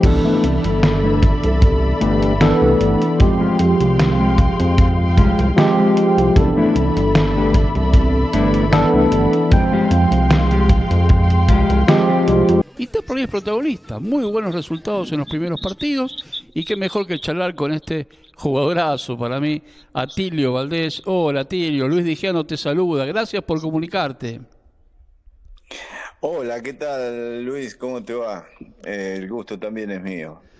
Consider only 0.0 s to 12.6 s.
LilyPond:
<<
  \new Staff \with { instrumentName = "String section" } { \time 4/4 \key c \major \tempo 4 = 76 <a' d'' e'' b''>1 | <aes f'' g'' c'''>1 | <a' d'' e'' b''>1 | <aes f'' g'' c'''>1 | }
  \new Staff \with { instrumentName = "Clean electric guitar" } { \time 4/4 \key c \major r16 <a b d' e'>16 r8. <a b d' e'>16 r4 <a b d' g'>8 r16 <a b d' g'>8 r16 | r16 <aes f' g'>16 r8. <aes f' g'>16 r4 <aes f' g'>8 r16 <aes f' g'>8 r16 | r16 <a b d' e'>16 r8. <a b d' g'>16 r4 <a b d' e'>8 r16 <a b d' e'>8 r16 | r16 <aes f' g'>16 r8. <aes f' g'>16 r4 <aes f' g'>8 r16 <aes f' g'>8 r16 | }
  \new Staff \with { instrumentName = "Tine electric piano" } { \time 4/4 \key c \major <e b d' a'>2. <e b d' a'>8 r8 | <f aes c' g'>2. <f aes c' g'>8 r8 | <e b d' a'>2. <e b d' a'>8 r8 | <f aes c' g''>2. <f aes c' g'>8 r8 | }
  \new Staff \with { instrumentName = "Analog synth bass" } { \clef bass \time 4/4 \key c \major c,16 r16 c,16 g,,4 c,8. g,,8. c,16 g,,16 r16 | r8 f,16 c,4 f,8. c,16 c,16 r8. c,16 | c,16 r16 c,16 g,,4 c,8. g,,8. c,16 g,,16 r16 | r8 f,16 c,4 f,8. c,16 c,16 r8 c,16 f,16 | }
  \new DrumStaff \with { instrumentName = "Drums" } \drummode { \time 4/4 <cymc hh bd>8 hh16 hh16 <hh sn>8 <hh bd>16 hh16 <hh bd>8 hh16 hh16 <hh sn>8 hh16 hh16 | <hh bd>8 hh16 hh16 <hh sn>8 <hh bd>16 hh16 <hh bd>8 <hh bd>16 hh16 <hh sn>8 hh16 hh16 | <hh bd>8 hh16 hh16 <hh sn>8 <hh bd>16 hh16 <hh bd>8 hh16 hh16 <hh sn>8 hh16 hh16 | <hh bd>8 hh16 hh16 <hh sn>16 hh16 <hh bd>16 hh16 <hh bd>16 hh16 <hh bd>16 hh16 <hh sn>8 hh16 hh16 | }
>>